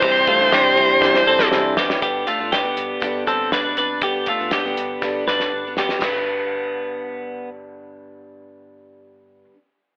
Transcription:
<<
  \new Staff \with { instrumentName = "Lead electric guitar" } { \time 4/4 \key g \mixolydian \tempo 4 = 120 c''2. r4 | r1 | r1 | r1 |
r1 | }
  \new Staff \with { instrumentName = "Synth keys" } { \time 4/4 \key g \mixolydian <d' e' g' c''>8 r8 <d' e' g' d''>8 r8 <d' e' g' c''>8 r8 <d' e' g' c''>8 r8 | r1 | r1 | r1 |
r1 | }
  \new Staff \with { instrumentName = "Clean electric guitar" } { \time 4/4 \key g \mixolydian <c' g'>8 <a f'>8 <c' g'>4. <c' a'>4 <b g'>8 | <b g'>8 <a f'>8 <b g'>4. <c' a'>8 <d' b'>8 <d' b'>8 | <b g'>8 <a f'>8 <b g'>4. <d' b'>4 <b g'>8 | b2. r4 |
r1 | }
  \new Staff \with { instrumentName = "Steel-string acoustic guitar" } { \clef bass \time 4/4 \key g \mixolydian <e g d' e'>8. <c e g d' e'>8. <e g d' e'>8 <c e g d' e'>4 <c e g d' e'>8 <e g d' e'>8 | <d g b d'>8. <g b d'>8 <g, d g b d'>8. <g, d g b d'>8 <d g b d'>8. <g b d'>8. | <d g b d'>8. <g b d'>8 <g, d g b d'>8. <g, d g b d'>8 <d g b d'>8. <g b d'>8. | <g, d g b d'>1~ |
<g, d g b d'>1 | }
  \new Staff \with { instrumentName = "Tine electric piano" } { \clef bass \time 4/4 \key g \mixolydian c,8 c,8 c,8 c,8 c,8 c,8 c,8 f,8 | g,8 r16 g,16 g,8 g,8 g,8 g,8 g,8 f,8 | g,8 r16 g,16 g,8 g,8 g,8 g,8 g,8 f,8 | g,1~ |
g,1 | }
  \new DrumStaff \with { instrumentName = "Drums" } \drummode { \time 4/4 <bd cymr>8 <bd cymr>8 <cymr sn>8 cymr8 <bd sn>16 sn8 sn16 sn8 sn16 sn16 | <hh bd>8 hh8 <hh sn>8 hh8 <hh bd>8 <hh bd>8 <hh sn>8 hh8 | <hh bd>8 <hh bd>8 <hh sn>8 hh8 <bd sn>8 sn16 sn16 r8 sn16 sn16 | <cymc sn tomfh>4 r4 r4 r4 |
r4 r4 r4 r4 | }
>>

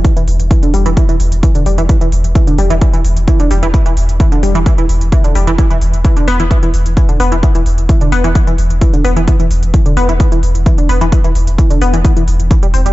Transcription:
<<
  \new Staff \with { instrumentName = "Synth arpeggio sound" } { \clef bass \time 4/4 \key e \minor \tempo 4 = 130 e16 e16 r8 e16 d16 g16 e16 e16 e16 r8 e16 d16 g16 e16 | e16 e16 r8 e16 d16 g16 e16 e16 e16 r8 e16 d16 g16 e16 | e16 e16 r8 e16 d16 g16 e16 e16 e16 r8 e16 d16 g16 e16 | e16 e16 r8 e16 d16 b16 e16 e16 e16 r8 e16 d16 b16 e16 |
e16 e16 r8 e16 d16 b16 e16 e16 e16 r8 e16 d16 b16 e16 | e16 e16 r8 e16 d16 b16 e16 e16 e16 r8 e16 d16 b16 e16 | e16 e16 r8 e16 d16 b16 e16 e16 e16 r8 e16 g16 c'16 g16 | }
  \new Staff \with { instrumentName = "Sub bass" } { \clef bass \time 4/4 \key e \minor r16 e,,16 e,,16 e,,16 r16 e,,16 e,,16 e,,16 r16 e,,16 e,,16 e,,16 r16 e,,16 e,,16 e,,16 | r16 e,,16 e,,16 e,,16 r16 e,,16 e,,16 e,,16 r16 e,,16 e,,16 e,,16 r16 e,,16 e,,16 e,,16 | r16 e,,16 e,,16 e,,16 r16 e,,16 e,,16 e,,16 r16 e,,16 e,,16 e,,16 r16 e,,16 e,,16 e,,16 | r16 e,,16 e,,16 e,,16 r16 e,,16 e,,16 e,,16 r16 e,,16 e,,16 e,,16 r16 e,,16 e,,16 e,,16 |
r16 e,,16 e,,16 e,,16 r16 e,,16 e,,16 e,,16 r16 e,,16 e,,16 e,,16 r16 e,,16 e,,16 e,,16 | r16 e,,16 e,,16 e,,16 r16 e,,16 e,,16 e,,16 r16 e,,16 e,,16 e,,16 r16 e,,16 e,,16 e,,16 | r16 e,,16 e,,16 e,,16 r16 e,,16 e,,16 e,,16 r16 e,,16 e,,16 e,,16 r16 e,,16 e,,16 e,,16 | }
  \new DrumStaff \with { instrumentName = "Drums" } \drummode { \time 4/4 <hh bd>16 hh16 hho16 hh16 <hh bd>16 hh16 hho16 hh16 <hh bd>16 hh16 hho16 hh16 <hh bd>16 hh16 hho16 hh16 | <hh bd>16 hh16 hho16 hh16 <hh bd>16 hh16 hho16 hh16 <hh bd>16 hh16 hho16 hh16 <hh bd>16 hh16 hho16 hh16 | <hh bd>16 hh16 hho16 hh16 <hh bd>16 hh16 hho16 hh16 <hh bd>16 hh16 hho16 hh16 <hh bd>16 hh16 hho16 hh16 | <hh bd>16 hh16 hho16 hh16 <hh bd>16 hh16 hho16 hh16 <hh bd>16 hh16 hho16 hh16 <hh bd>16 hh16 hho16 hh16 |
<hh bd>16 hh16 hho16 hh16 <hh bd>16 hh16 hho16 hh16 <hh bd>16 hh16 hho16 hh16 <hh bd>16 hh16 hho16 hh16 | <hh bd>16 hh16 hho16 hh16 <hh bd>16 hh16 hho16 hh16 <hh bd>16 hh16 hho16 hh16 <hh bd>16 hh16 hho16 hh16 | <hh bd>16 hh16 hho16 hh16 <hh bd>16 hh16 hho16 hh16 <hh bd>16 hh16 hho16 hh16 <hh bd>16 hh16 hho16 hh16 | }
>>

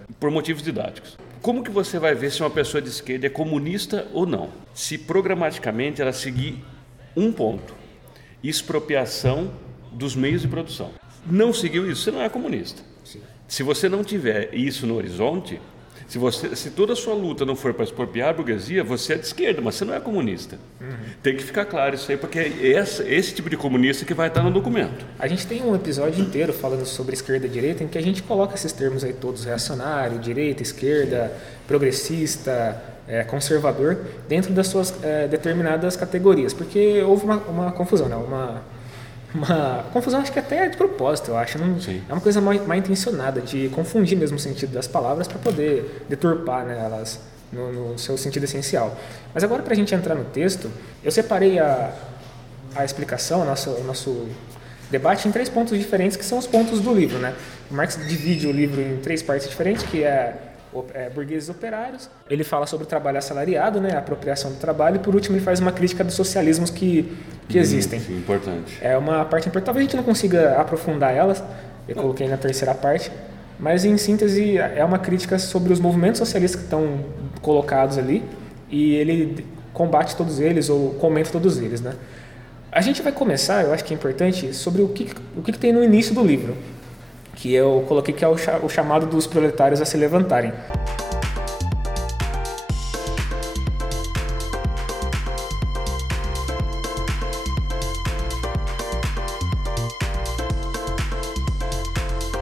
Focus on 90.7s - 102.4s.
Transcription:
<<
  \new Staff \with { instrumentName = "String section" } { \time 4/4 \key f \major \tempo 4 = 123 a''1 | c'''1~ | c'''1~ | c'''1~ |
c'''1~ | c'''1 | }
  \new Staff \with { instrumentName = "Upright piano" } { \time 4/4 \key f \major <f' g' bes' d''>16 r16 <f' g' bes' d''>16 r8 <f' g' bes' d''>16 r8. <f' g' bes' d''>16 r8 <f' g' bes' f''>16 <f' g' bes' g''>16 r8 | r8 <e' f' a' c''>16 r8 <e' f' a' c''>16 r8. <e' f' a' c''>16 r8 <e' f' a' c''>8 r16 <f' g' bes' c''>16~ | <f' g' bes' c''>16 r16 <f' g' bes' c''>16 r8 <f' g' bes' c''>16 r8. <f' g' bes' c''>16 r8 <f' g' bes' c''>8 r16 <e' f' a' c''>16~ | <e' f' a' c''>16 r16 <e' f' a' c''>16 r8 <e' f' a' c''>16 r8. <e' f' a' c''>16 r8 <e' f' a' c''>8 r16 <f' g' bes' d''>16~ |
<f' g' bes' d''>16 r16 <f' g' bes' d''>16 r8 <f' g' bes' d''>16 r8. <f' g' bes' d''>16 r8 <f' g' bes' d''>8 r16 <e' f' a' c''>16~ | <e' f' a' c''>16 r16 <e' f' a' c''>16 r8 <e' f' a' c''>16 r8. <e' f' a' c''>16 r8 <e' f' a' c''>8 r16 <f' g' bes' c''>16 | }
  \new Staff \with { instrumentName = "FM bass" } { \clef bass \time 4/4 \key f \major bes,,16 r8 bes,,16 r8. f,16 r8 bes,,8. f,,16 r8 | f,,16 r8 f,,16 r8. c,16 r8 f,,8. f,,8. | c,16 r8 c,16 r8. g,,16 r8 c,8. c,8. | f,,16 r8 f,,16 r8. c,16 r8 f,,8. bes,,8. |
bes,,16 r8 bes,,16 r8. f,16 r8 bes,16 r8 bes,,8. | f,,16 r8 f,,16 r8. c,16 r8 f,,8. f,,8. | }
  \new DrumStaff \with { instrumentName = "Drums" } \drummode { \time 4/4 bd16 <hc hh>16 <hho ss>16 hh16 <hc bd>16 <hh ss>16 hho16 hh16 bd16 hh16 hho16 hh16 <hc bd>16 hh16 hho16 hh16 | <cymc bd>16 hh16 <hho ss>16 hh16 <hc bd>16 <hh ss>16 hho16 hh16 bd16 hh16 hho16 hh16 <hc bd>16 hh16 hho16 <hh ss>16 | bd16 <hc hh>16 <hho ss>16 hh16 <hc bd>16 <hh ss>16 hho16 hh16 bd16 hh16 hho16 hh16 <hc bd>16 hh16 hho16 hh16 | bd16 hh16 <hho ss>16 hh16 <hc bd>16 <hh ss>16 hho16 hh16 bd16 hh16 hho16 hh16 <hc bd>16 hh16 hho16 <hh ss>16 |
bd16 <hc hh>16 <hho ss>16 hh16 <hc bd>16 <hh ss>16 hho16 hh16 bd16 hh16 hho16 hh16 <hc bd>16 hh16 hho16 hh16 | <bd cymr>16 hh16 <hho ss>16 hh16 <hc bd cymr>16 <hh ss>16 hho16 hh16 <bd cymr>16 hh16 hho16 hh16 <hc bd cymr>16 hh16 hho16 <hh ss>16 | }
>>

